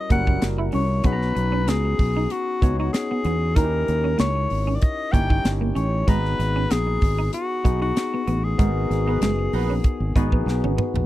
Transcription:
Already playing: tine electric piano G3 C#4 E4 F#4 A#4
0.10 fingered electric bass F#1, tine electric piano G3 C#4 E4 F#4 A#4, clean electric guitar A#3, alto saxophone F#5, kick, closed hi-hat
0.27 clean electric guitar C#4, kick
0.41 fingered electric bass F#1, muted clean electric guitar stroke, snare, closed hi-hat
0.58 clean electric guitar E4
0.72 fingered electric bass C2, clean electric guitar C#4, alto saxophone C#5, open hi-hat
1.04 fingered electric bass B1, clean electric guitar B3, tine electric piano B3 C#4 D#4 F#4 G#4, alto saxophone B4, kick, closed hi-hat
1.12 tine electric piano A#5
1.22 snare
1.35 fingered electric bass B1, muted clean electric guitar stroke, closed hi-hat
1.52 clean electric guitar C#4
1.67 fingered electric bass C#2, clean electric guitar B3, alto saxophone G#4, snare, closed hi-hat
1.85 muted clean electric guitar stroke
1.99 fingered electric bass B1, kick, open hi-hat
2.17 clean electric guitar D#4
2.30 alto saxophone F#4, muted clean electric guitar stroke, closed hi-hat
2.62 fingered electric bass C#2, tine electric piano B3 C#4 D#4 F#4 C#5, clean electric guitar B3, kick, closed hi-hat
2.79 clean electric guitar D#4, alto saxophone F#4
2.93 alto saxophone G#4, muted clean electric guitar stroke, snare, closed hi-hat
3.11 clean electric guitar B3
3.24 fingered electric bass E2, clean electric guitar B3, closed hi-hat
3.56 fingered electric bass D#2, tine electric piano C#4 D#4 E4 F#4 A#4, clean electric guitar D#4, alto saxophone A#4, kick, closed hi-hat
3.64 tine electric piano G4
3.87 fingered electric bass D#2, muted clean electric guitar stroke, closed hi-hat
4.04 clean electric guitar C#4
4.18 fingered electric bass C#2, clean electric guitar A#3, alto saxophone C#5, snare, closed hi-hat
4.36 muted clean electric guitar stroke
4.50 fingered electric bass G#1, open hi-hat
4.67 clean electric guitar C#4
4.76 alto saxophone D5
4.81 alto saxophone D#5, muted clean electric guitar stroke, kick, closed hi-hat
5.12 fingered electric bass G1, clean electric guitar A#3, tine electric piano C#4 D#4 E4 G4 C#5, alto saxophone G5, kick, closed hi-hat
5.30 clean electric guitar D#4, kick
5.44 fingered electric bass G1, muted clean electric guitar stroke, snare, closed hi-hat
5.61 clean electric guitar A#3
5.75 fingered electric bass A1, clean electric guitar C#4, alto saxophone C#5, closed hi-hat
6.07 fingered electric bass G#1, clean electric guitar G#3, tine electric piano B3 D#4 F#4 G#4 A#5, alto saxophone B4, kick, closed hi-hat
6.25 snare
6.39 fingered electric bass G#1, muted clean electric guitar stroke, snare, closed hi-hat
6.56 clean electric guitar C#4
6.70 fingered electric bass A#1, clean electric guitar B3, alto saxophone G#4, snare, closed hi-hat
6.87 muted clean electric guitar stroke
7.01 fingered electric bass G#1, kick, open hi-hat
7.18 clean electric guitar D#4
7.33 alto saxophone F#4, muted clean electric guitar stroke, closed hi-hat
7.64 fingered electric bass B1, tine electric piano B3 D#4 F#4 G#4 B4, clean electric guitar B3, kick, closed hi-hat
7.82 clean electric guitar D#4, alto saxophone F#4
7.96 muted clean electric guitar stroke, snare, closed hi-hat
8.14 clean electric guitar B3
8.27 fingered electric bass A1, clean electric guitar B3, closed hi-hat
8.44 alto saxophone G#4
8.58 fingered electric bass G#1, clean electric guitar G#3, tine electric piano B3 D#4 F#4 G#4 A#4, kick, closed hi-hat
8.90 fingered electric bass G#1, muted clean electric guitar stroke, snare, closed hi-hat
9.06 horn section F#3 B3 D#4 B4, clean electric guitar B3
9.21 fingered electric bass F#1, clean electric guitar G#3, snare, closed hi-hat
9.39 muted clean electric guitar stroke
9.53 fingered electric bass A#1, horn section F#3 B3 D#4 B4, open hi-hat
9.70 clean electric guitar C#4
9.84 muted clean electric guitar stroke, kick, closed hi-hat
10.00 fingered electric bass G#1
10.16 fingered electric bass G#1, clean electric guitar B3, tine electric piano B3 D#4 F#4 G#4 B4, kick, closed hi-hat
10.32 fingered electric bass A#1, clean electric guitar B3, kick
10.46 fingered electric bass B1, muted clean electric guitar stroke, snare
10.64 fingered electric bass G#1, clean electric guitar C#4, high tom
10.78 clean electric guitar B3, mid tom
10.94 fingered electric bass A#1, floor tom

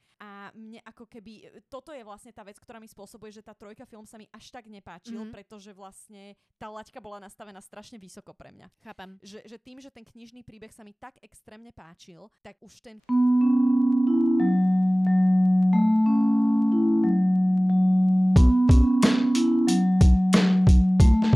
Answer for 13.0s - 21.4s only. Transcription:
13.09 vibraphone B3
13.41 vibraphone C#4
14.07 vibraphone E4
14.40 vibraphone F#3
15.06 vibraphone F#3
15.73 vibraphone A3
16.06 vibraphone C#4
16.72 vibraphone E4
17.03 vibraphone F#3
17.70 vibraphone F#3
18.36 vibraphone B3, kick, closed hi-hat
18.69 vibraphone C#4, kick, closed hi-hat
19.03 cross-stick, snare, closed hi-hat
19.35 vibraphone E4, closed hi-hat
19.67 vibraphone F#3, closed hi-hat
20.01 kick, closed hi-hat
20.33 vibraphone F#3, cross-stick, snare, closed hi-hat
20.67 kick, closed hi-hat
21.00 vibraphone A3, kick, closed hi-hat
21.22 snare

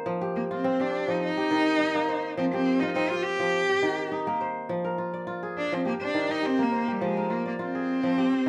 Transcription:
Already playing: kora D#3 A#3 C4 D#4 G4 C5
0.06 kora F3
0.21 kora G4
0.36 cello A#3
0.51 cello C4, kora F4
0.64 kora C4
0.80 cello D4, kora G4
1.08 kora F3, cello D#4
1.23 cello D#4
1.37 kora G4
1.51 kora D#3
1.79 kora D#4
1.95 kora A#3
2.08 kora C5
2.37 kora F3, cello C4
2.52 cello C4, kora G4
2.80 cello D#4, kora F4
2.88 cello D#4
2.92 kora C4, cello D#4
3.09 cello F4, kora G4
3.22 cello G4
3.40 kora F3
3.69 kora G4
3.82 kora D#3
4.12 kora D#4
4.27 kora A#3
4.41 kora C5
4.69 kora F3
4.84 kora A#4
4.98 kora F4
5.14 kora D5
5.27 kora F4
5.43 kora G#4
5.57 cello D4
5.72 kora F3, cello C4
5.85 cello A#3, kora G4
6.01 cello D4, kora C5
6.14 kora D#3
6.29 cello D#4, kora G4
6.43 cello C4, kora G4
6.59 kora A#3, cello A#3
6.72 kora C5
6.88 cello G3, kora G4
7.01 kora F3, cello G#3
7.17 kora A#4
7.30 cello A#3, kora F4
7.46 cello A#3, kora D5
7.59 cello C4, kora F4
7.75 kora G#4
8.03 kora F3
8.18 kora G4
8.33 kora C5

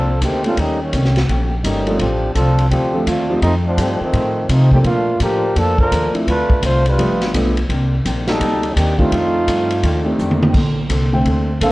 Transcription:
Already playing: upright bass C2, trombone section F3 C4 D4 A4, hollow-body jazz guitar A#3 D4 A4 C5
0.21 upright bass D2, trombone section D#3 A3 C4 G4, hollow-body jazz guitar A#3 D4 A4 C5, kick, hi-hat pedal, ride
0.44 grand piano G3 A#3 C#4 D#4 A4, trombone section A3 C4 D4 F4, ride
0.57 upright bass D#2, hollow-body jazz guitar D#3 A3 C#4 G4, trombone section G3 A#3 C#4 D#4, kick, ride
0.82 trombone section D#3 G3 A#3 C#4
0.93 upright bass C2, hollow-body jazz guitar D#3 A3 C#4 G4, kick, hi-hat pedal, ride
1.05 snare
1.16 snare, ride
1.28 upright bass A#1, hollow-body jazz guitar D#3 A3 C#4 G4, kick, ride
1.64 upright bass G1, hollow-body jazz guitar D#3 A3 C#4 G4, trombone section G3 A#3 C#4 D#4, kick, hi-hat pedal, ride
1.87 grand piano F3 A3 C4 D4 A4, ride
1.99 upright bass A1, hollow-body jazz guitar D3 A3 C4 F4, trombone section F3 C4 D4 G4, kick, ride
2.34 upright bass C2, hollow-body jazz guitar D3 A3 C4 F4, trombone section F3 C4 D4 A4, kick, hi-hat pedal, ride
2.59 ride
2.69 upright bass D2, hollow-body jazz guitar D3 A3 C4, trombone section F3 C4 D4 G4, kick, ride
2.74 hollow-body jazz guitar F4
2.94 grand piano F3 A3 C4 D4 A4
3.06 upright bass D#2, hollow-body jazz guitar D3 A3 C4 F4, trombone section A3 C4 D4 F4, kick, hi-hat pedal, ride
3.30 grand piano F3 A3 C4 D#4 G4
3.42 upright bass F2, hollow-body jazz guitar F2 D#3 A3, trombone section F3 A3 C4 D#4, kick, ride
3.46 hollow-body jazz guitar C4
3.65 trombone section F3 A3 C4 D4
3.77 hollow-body jazz guitar F2 D#3 A3 C4, upright bass G2, grand piano F3 A3 C4 D#4 G4, kick, hi-hat pedal, ride
4.01 trombone section D#3 F3 A3 C4, muted upright bass stroke
4.13 hollow-body jazz guitar F2 D#3 A3 C4, upright bass A2, kick, ride
4.49 hollow-body jazz guitar F2 D#3 A3 C4, upright bass C3, trombone section F3 A3 C4 D#4, kick, hi-hat pedal, ride
4.71 trombone section D#3 A3 C4 G4, grand piano F3 A#3 C4 D4 A4, kick
4.84 hollow-body jazz guitar A#2 F3 A3 D4, upright bass A#2, trombone section A3 A#3 D4 F4, kick, ride
5.20 upright bass A2, hollow-body jazz guitar A#2 F3 A3 D4, trombone section F3 D4 G4 A#4, kick, hi-hat pedal, ride
5.56 upright bass F2, hollow-body jazz guitar A#2 F3 A3 D4, trombone section F3 A#3 D4 A4, kick, ride
5.78 trombone section F3 D4 A4 A#4, kick
5.91 upright bass D#2, hollow-body jazz guitar A#2 F3 A3 D4, kick, hi-hat pedal, ride
6.14 grand piano F3 A3 C4 D4 E4, muted upright bass stroke, ride
6.27 upright bass D2, hollow-body jazz guitar D3 A3 C4 F4, trombone section A3 D4 F4 B4, kick, ride
6.50 kick
6.62 upright bass C2, hollow-body jazz guitar D3 A3 C4 F4, trombone section A3 D4 F4 C5, kick, hi-hat pedal, ride
6.86 trombone section G3 D4 F4 B4, ride
6.98 upright bass G1, hollow-body jazz guitar G2 F3 B3 D4, grand piano F3 A3 B3 D4 G4, kick, ride
7.21 snare, ride
7.34 upright bass B1, hollow-body jazz guitar G2 F3 B3 D4, grand piano F3 A3 B3 D4 A4, kick, hi-hat pedal, ride
7.57 ride
7.69 upright bass C2, hollow-body jazz guitar C3 D#3 A#3 D4, kick, ride
8.05 upright bass A#1, hollow-body jazz guitar C3 D#3 A#3 D4, kick, hi-hat pedal, ride
8.27 trombone section G3 D4 D#4 A4, snare, ride
8.40 upright bass D2, hollow-body jazz guitar C3 D#3 A#3 D4, kick, ride
8.63 ride
8.76 upright bass D#2, hollow-body jazz guitar C3 D#3 A#3 D4, trombone section D#3 A#3 D4 G4, kick, hi-hat pedal, ride
8.97 grand piano D#3 A3 C4 D4 G4, trombone section A3 C4 D#4 F4, kick
9.11 hollow-body jazz guitar F2 D#3 A3 D4, upright bass F2, kick, ride
9.47 hollow-body jazz guitar F2 D#3 A3 D4, upright bass G2, kick, hi-hat pedal, ride
9.71 ride
9.83 upright bass D#2, hollow-body jazz guitar F2 D#3 A3 D4, kick, ride
10.05 grand piano D#3 A3 C4 D4 G4
10.19 upright bass F2, hollow-body jazz guitar F2 D#3 A3 D4, hi-hat pedal
10.31 high tom
10.43 high tom
10.54 upright bass A#1, hollow-body jazz guitar A#3 D4 A4 C5, kick, crash
10.89 upright bass C2, hollow-body jazz guitar A#3 D4 A4 C5, kick, hi-hat pedal, ride
11.13 grand piano D3 A3 C4 G5
11.25 upright bass D2, hollow-body jazz guitar A#3 D4 A4 C5, kick, ride
11.60 upright bass A#1, trombone section D3 A#3 C4 A4, hollow-body jazz guitar A#3 D4 A4 C5, grand piano F5, kick, hi-hat pedal, ride

